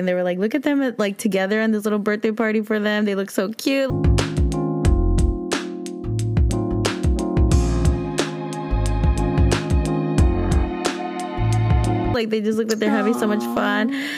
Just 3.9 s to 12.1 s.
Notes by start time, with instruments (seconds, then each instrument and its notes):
Already playing: tine electric piano D#3 G#3 C4 C#4 F4
4.04 upright bass G#1, kick
4.18 snare, closed hi-hat
4.37 kick, closed hi-hat
4.50 tine electric piano D#3 G#3 C4 C#4 F4, closed hi-hat
4.83 upright bass F1, tine electric piano F#3 A3 C4 D#4 F4, kick, closed hi-hat
5.18 kick, closed hi-hat
5.52 snare, closed hi-hat
5.86 closed hi-hat
6.04 upright bass A1
6.19 closed hi-hat
6.37 kick
6.50 tine electric piano F#3 A3 C4 D#4 F4, closed hi-hat
6.71 upright bass G#1
6.85 snare, closed hi-hat
7.03 kick, closed hi-hat
7.16 tine electric piano F#3 A3 C4 D#4 F4, closed hi-hat
7.37 upright bass A1, kick
7.49 upright bass A#1, string section C#3 C5 D#5 G#5, tine electric piano D#3 G#3 C4 C#4 F4, kick, closed hi-hat, crash
7.85 kick, closed hi-hat
8.18 snare, closed hi-hat
8.53 closed hi-hat
8.71 upright bass G#1
8.86 closed hi-hat
9.04 kick
9.16 tine electric piano D#3 G#3 C4 C#4 F4, closed hi-hat
9.38 upright bass G#1, kick
9.52 snare, closed hi-hat
9.70 kick, closed hi-hat
9.84 tine electric piano D#3 G#3 C4 C#4 F4, closed hi-hat
10.16 upright bass F1, tine electric piano F#3 A3 C4 D#4 F4, string section F4 A4 F#5, kick, closed hi-hat
10.51 kick, closed hi-hat
10.85 snare, closed hi-hat
11.20 closed hi-hat
11.37 upright bass A1
11.53 closed hi-hat
11.70 kick
11.83 tine electric piano F#3 A3 C4 D#4 F4, closed hi-hat
12.04 upright bass G#1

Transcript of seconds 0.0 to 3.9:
and they were like look at them at, like together in this little birthday party for them. They look so cute.